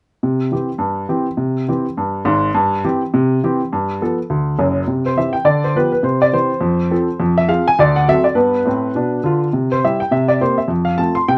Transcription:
0.23 C3
0.52 E3 C4 G4
0.78 G2
1.09 E3 C4 G4
1.37 C3
1.68 E3 C4 G4
1.97 G2
2.25 G#1 G#2
2.54 G2
2.84 E3 C4 G4
3.14 C3
3.44 E3 C4 G4
3.73 G2
4.01 F3 B3 A4
4.30 D2
4.59 F#1 F#2
4.88 C3
5.06 C5
5.17 E3 C4 G4 E5
5.33 G5
5.45 D3 D5
5.64 C5
5.75 F3 B3 G4 B4
5.92 B4
6.03 C3 C5
6.22 D5
6.33 E3 C4 G4 C5
6.61 F2
6.91 F3 C4 A4
7.20 F2
7.38 E5
7.48 F3 C4 G#4 F5
7.68 G#5
7.79 D2 D5
7.96 F#5
8.08 F#3 C4 A4 E5
8.24 D5
8.35 G2 B3 B4
8.65 A2 C4
8.95 B2 D4
9.24 D3 F4
9.53 C3
9.72 C5
9.84 G3 E4 G4 E5
10.00 G5
10.11 C3 E5
10.28 D5
10.41 A#3 C4 G4 C5
10.58 E5
10.68 F2
10.85 F5
10.98 A3 C4 F4 A5
11.15 C6
11.28 C3 G5

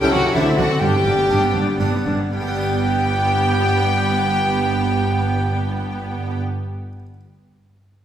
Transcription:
Already playing: C#3 A#3 C#4 E4 G4 G5
0.02 E4
0.13 C#2 C#3 C#4 F#4 F#5
0.24 E4
0.35 D2 D3 A3 C4 D4 E4 E5
0.47 C4
0.58 D2 D3 D4 F#4 F#5
0.71 C4
0.81 G1 G2 D4 G4 G5
0.94 B3
1.05 G1 G2 D4
1.18 B3
1.29 G1 G2 B3 D4
1.42 B3
1.54 G1 G2 D4
1.68 B3
1.79 G1 G2 B3 D4
1.93 B3
2.06 G1 G2 D4
2.20 B3
2.33 G1 G2 B3 G4 G5
2.40 G3
2.47 B3
2.55 D4
2.62 B4

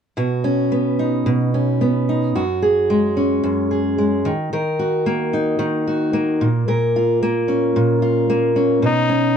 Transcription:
0.17 B2 F#4
0.44 C#4
0.72 B3
0.99 D#4
1.26 B2
1.54 C#4
1.81 B3
2.09 D#4
2.35 F#2 F#4
2.62 G#4
2.90 G#3
3.17 C#4
3.44 F#2
3.71 G#4
3.98 G#3
4.25 D#3
4.53 D#3 A#4
4.79 F#4
5.06 A#3
5.33 D#4
5.59 D#3
5.87 F#4
6.13 A#3
6.41 A#2
6.68 A#2 A#4
6.96 F4
7.23 A#3
7.48 C#4
7.76 A#2
8.02 F4
8.30 A#3
8.56 C#4
8.82 B2 D#4
9.09 C#4

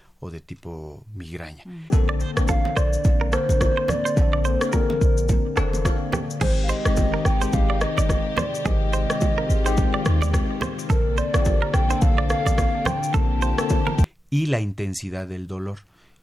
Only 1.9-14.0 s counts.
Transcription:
1.91 A#1 D3 A#3 C4 A4, kick, low conga, shaker
2.09 D5
2.20 C5, shaker
2.35 A1 D3 A#3 C4 D4, cross-stick, shaker
2.48 A4 F5, kick, high bongo, low bongo, shaker
2.65 low bongo
2.76 A#1 C5 D5, cross-stick, shaker
2.93 shaker
3.04 A#1, kick, high bongo, low conga, shaker
3.21 A#4
3.31 D3 A#3 C4 A4 A#4 C5, cross-stick, shaker
3.49 A1, low bongo, shaker
3.61 C5, kick, cross-stick, high bongo, shaker
3.77 C5
3.88 D5, cross-stick, low bongo, low conga, shaker
4.05 C5, shaker
4.16 A#1 D3 A#3 C4 A4, kick, low conga, shaker
4.33 D5
4.45 C5, shaker
4.60 D3 A#3 C4 G#4, cross-stick, shaker
4.69 A#4, shaker
4.73 A#4, kick, high bongo, low bongo
4.90 low bongo
5.01 A#1, kick, shaker
5.17 shaker
5.29 kick, high bongo, low conga, shaker
5.56 F1 D3 A#3 C4 D4 A4 D5, cross-stick, shaker
5.73 low bongo, shaker
5.85 F5, kick, cross-stick, high bongo, shaker
6.12 G4, cross-stick, low bongo, low conga, shaker
6.30 shaker
6.40 G#1 C3 D#3 G#3 C4 D#4 G4 G#4 C5, kick, crash, low conga, shaker
6.64 F5
6.69 C5 D#5, shaker
6.84 G1 D#3 G#3 C4 G4, cross-stick, shaker
6.96 kick, high bongo, low bongo, shaker
7.14 A#4
7.25 G#1 G5, cross-stick, shaker
7.40 D#3 G#3 C4 G4 C5, shaker
7.53 G#1 F5, kick, low conga, shaker
7.70 D5
7.81 D#5, cross-stick, shaker
7.97 G1 D5, low bongo, shaker
8.09 kick, cross-stick, high bongo, shaker
8.37 C5 D5, cross-stick, low bongo, low conga, shaker
8.55 shaker
8.64 G#1 D#3 G#3 C4 F4 G4 G#4 D#5, kick, low conga, shaker
8.93 C5, shaker
9.09 D#3 G#3 C4 G4, cross-stick, shaker
9.21 kick, high bongo, low bongo, shaker
9.38 A#4
9.49 G#1, shaker
9.64 D#3 G#3 C4 G4 C5, shaker
9.77 kick, low conga, shaker
9.94 D5
10.05 D#2, cross-stick, shaker
10.22 D5, low bongo, shaker
10.33 kick, cross-stick, high bongo, shaker
10.61 C5, cross-stick, low bongo, low conga, shaker
10.79 shaker
10.89 A#1 D3 A#3 C4 D4 A4 A#4, kick, low conga, shaker
11.17 C5 D5, shaker
11.33 A1 D3 A#3 C4 F4, cross-stick, shaker
11.42 G4, shaker
11.46 kick, high bongo, low bongo
11.62 A#4
11.74 A#1 G5, cross-stick, shaker
11.89 D3 A#3 C4 A4 C5, shaker
12.01 A#1 F5, kick, low conga, shaker
12.18 D5
12.30 F5, cross-stick, shaker
12.46 A1 D5, low bongo, shaker
12.58 kick, cross-stick, high bongo, shaker
12.85 C5 G5, cross-stick, low bongo, low conga, shaker
13.03 shaker
13.13 A#1 D3 A#3 C4 F4 G4 A4 A5, kick, low conga, shaker
13.42 C5, shaker
13.57 D3 A#3 C4 A4, cross-stick, shaker
13.69 kick, high bongo, low bongo, shaker
13.87 A#4, low bongo
13.98 A#1 G5, kick, shaker

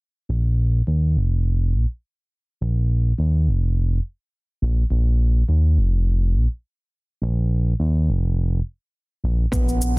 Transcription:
0.29 A#1
0.87 D#2
1.16 F1
1.74 A#1
2.61 A#1
3.18 D#2
3.47 F1
4.62 A#1
4.90 A#1
5.49 D#2
5.77 F1
6.35 A#1
7.22 A#1
7.80 D#2
8.08 F1
9.24 A#1
9.52 A#1 B3, kick, cabasa
9.69 cabasa
9.82 cabasa

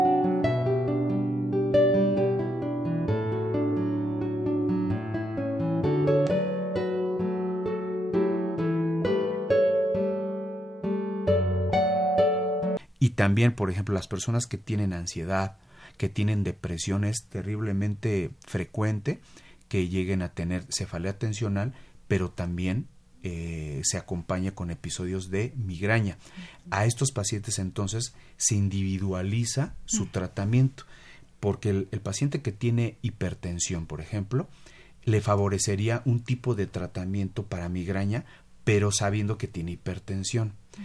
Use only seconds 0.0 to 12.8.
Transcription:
Already playing: C3 F#3 F#4 F#5
0.05 D4
0.24 F#3
0.44 B2 E5
0.66 G4
0.88 D4
1.10 G3
1.53 G4
1.74 D4 D5
1.94 G3
2.17 B2 G4
2.39 E4
2.62 D4
2.85 E3
3.08 A2 A4
3.32 F#4
3.54 D4
3.77 F#3
4.21 F#4
4.46 D4
4.69 F#3
4.90 A2
5.14 E4
5.37 C#4
5.60 E3
5.84 D3 F#4 A4
6.07 A4 C#5
6.29 F#3 A3 B4 D5
6.76 F#4 B4
7.19 F#3 A3
7.66 F#4 A4
8.13 F#3 A3 E4 G4
8.58 E3 E4 A4
9.05 G3 A3 G4 B4
9.50 A4 C#5
9.95 G3 A3
10.84 G3 A3
11.27 F#2 A4 D5
11.73 F#3 A3 D5 F#5
12.18 A4 D5
12.63 F#3 A3

